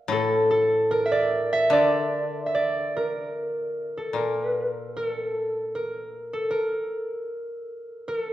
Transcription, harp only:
0.12 A4
0.51 A4
0.91 A#4
1.06 E5
1.12 D5
1.53 E5
1.73 D5
2.46 E5
2.55 D5
2.97 A#4
3.97 A4
4.16 A#4
4.97 A4
5.75 A#4
6.33 A4
6.51 A#4
8.08 A4

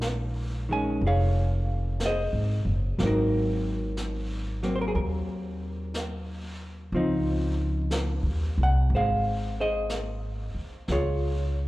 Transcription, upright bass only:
Already playing: A#1
1.01 F1
2.33 G#1
2.65 F#1
2.98 G#1
4.95 D#2
6.92 C#2
8.23 D#2
8.58 C2
8.90 G#1
10.54 muted upright bass stroke
10.88 C#2

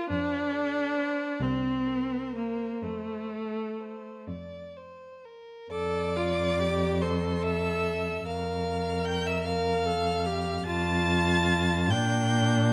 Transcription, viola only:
0.10 D4
1.42 C4
2.35 A#3
2.84 A3
5.72 A4
6.16 F4
6.60 G4
7.02 A4
8.26 A#4
9.47 A#4
9.85 A4
10.26 G4
10.67 F4
11.92 D4

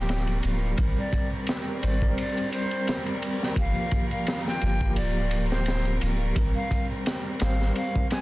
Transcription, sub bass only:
Already playing: D1
0.43 D1
0.79 G#1
1.83 G#1
3.56 G1
4.62 G1
4.97 D1
6.02 D1
6.36 G#1
7.41 G#1

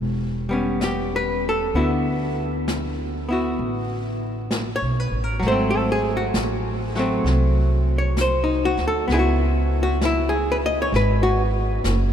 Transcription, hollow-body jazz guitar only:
Already playing: G3 B3 C#4
0.49 G3 B3 C#4
0.84 G4
1.16 B4
1.49 A4
1.75 D3 B3 E4 F#4
3.29 B3 E4 F#4
4.76 C#5
5.00 B4
5.24 A#4
5.40 F#3
5.47 A3 C5
5.52 C4
5.70 A4
5.92 G#4
6.17 F#4
6.96 F#3 A3 C4
7.98 C#5
8.21 C5
8.44 D#4
8.65 F#4
8.88 A4
9.08 B3
9.12 E4 G#4
9.19 F#4
9.83 F#4
10.05 E4
10.29 G#4
10.52 B4
10.66 D#5
10.82 C#5
10.96 B4
11.23 F#4

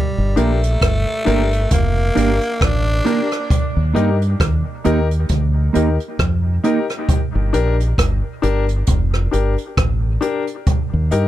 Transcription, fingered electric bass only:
0.18 G1
0.37 A#1
0.82 G1
1.27 G1
1.72 F1
2.17 G1
2.61 A1
3.77 D#2
3.96 G2
4.41 D#2
4.86 D#2
5.30 D2
5.76 D#2
6.20 F2
7.35 G1
7.54 A#1
7.99 G1
8.43 G1
8.88 F1
9.34 G1
9.78 A1
10.94 D#2
11.13 G2

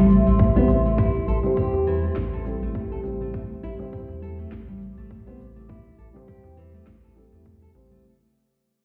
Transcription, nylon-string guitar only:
0.27 A3
0.56 B3
0.86 A3
0.98 E4
1.28 A4
1.57 G4
1.87 E3
2.03 A3
2.33 A4
2.63 A3
2.92 A4
3.21 A3
3.34 A3
3.63 E4
3.93 C4
4.22 A4
4.39 A3
4.68 G3
4.98 A3
5.27 B3
5.56 A3
5.69 E4
5.98 A4
6.28 G4
6.57 E3
6.74 A3
7.04 A4
7.32 A3
7.62 A4
7.92 A3

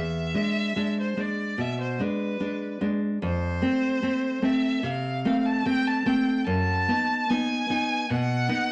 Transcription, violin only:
Already playing: E5
1.00 C5
1.21 D5
1.61 E5
1.80 C5
2.02 B4
3.24 C5
4.45 E5
4.84 F5
5.46 A5
5.66 G5
5.87 A5
6.07 G5
6.47 A5
7.30 G#5
8.10 F#5

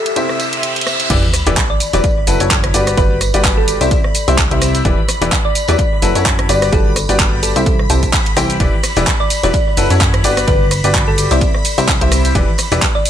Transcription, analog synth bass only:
1.10 E1
1.47 E1
1.93 E1
2.27 F#1
2.40 F#1
2.74 G1
2.98 G1
3.34 G1
3.81 C2
4.28 C2
4.51 C2
4.85 E1
5.22 E1
5.69 E2
6.02 F#1
6.15 F#2
6.49 G1
6.73 G1
7.09 G1
7.56 C2
7.90 C2
8.37 C2
8.60 E1
8.97 E1
9.43 E1
9.77 F#1
9.90 F#2
10.24 G1
10.48 G1
10.84 G1
11.31 C2
11.78 C2
12.01 C2
12.35 E1
12.72 E1

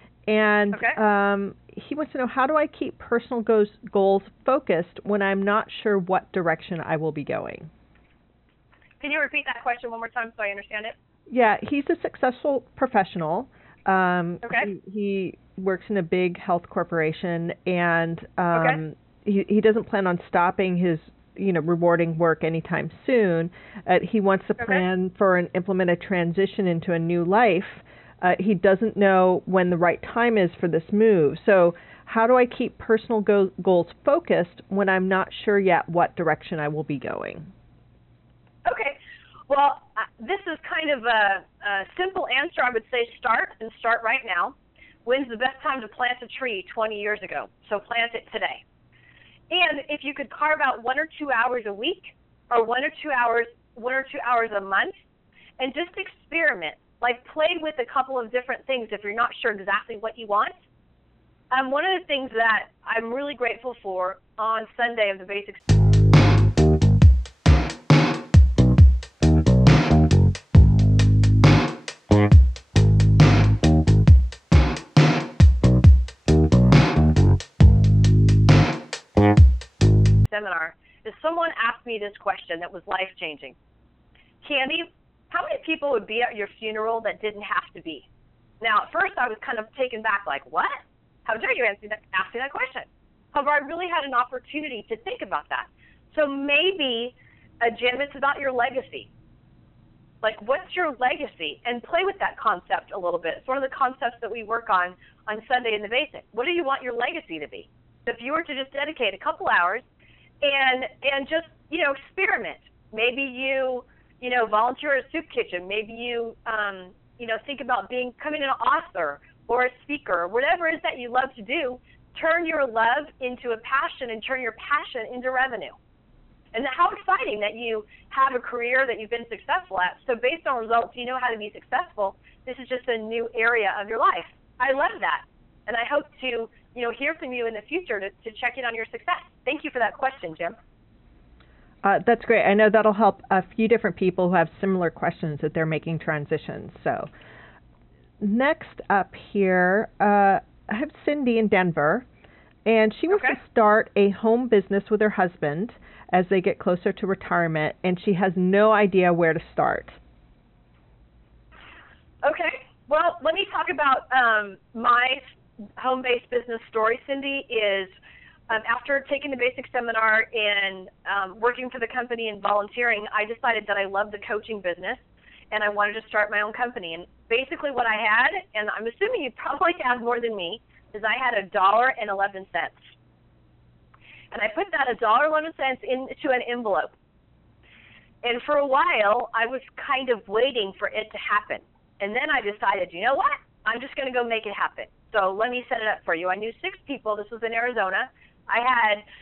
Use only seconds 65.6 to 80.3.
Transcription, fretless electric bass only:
65.69 G#1
66.57 D#2
66.81 G#1
68.58 B1
69.22 D#2
69.46 B1
69.91 D#2
70.11 F#1
70.55 G#1
72.11 G#2
72.75 G#1
73.63 D#2
73.87 G#1
75.64 B1
76.28 D#2
76.52 B1
76.96 D#2
77.16 F#1
77.61 G#1
79.17 G#2
79.81 G#1

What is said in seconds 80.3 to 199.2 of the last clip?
seminar is someone asked me this question that was life changing. Candy, how many people would be at your funeral that didn't have to be? Now, at first I was kind of taken back, like, what? How dare you ask me that, ask me that question? However, I really had an opportunity to think about that. So maybe, uh, Jim, it's about your legacy. Like, what's your legacy? And play with that concept a little bit. It's one of the concepts that we work on on Sunday in the Basic. What do you want your legacy to be? If you were to just dedicate a couple hours and and just you know experiment. Maybe you you know volunteer at a soup kitchen. Maybe you um, you know think about being becoming an author or a speaker whatever it is that you love to do turn your love into a passion and turn your passion into revenue. And how exciting that you have a career that you've been successful at. So based on results, you know how to be successful. This is just a new area of your life. I love that. And I hope to, you know, hear from you in the future to, to check in on your success. Thank you for that question, Jim. Uh, that's great. I know that'll help a few different people who have similar questions that they're making transitions. So, next up here, uh, I have Cindy in Denver, and she wants okay. to start a home business with her husband as they get closer to retirement, and she has no idea where to start. Okay. Well, let me talk about um, my home-based business story. Cindy is um, after taking the basic seminar and um, working for the company and volunteering, I decided that I love the coaching business and I wanted to start my own company. And basically, what I had, and I'm assuming you probably have more than me, is I had a dollar and eleven cents, and I put that a dollar eleven cents into an envelope. And for a while, I was kind of waiting for it to happen. And then I decided, you know what? I'm just going to go make it happen. So let me set it up for you. I knew six people. This was in Arizona. I had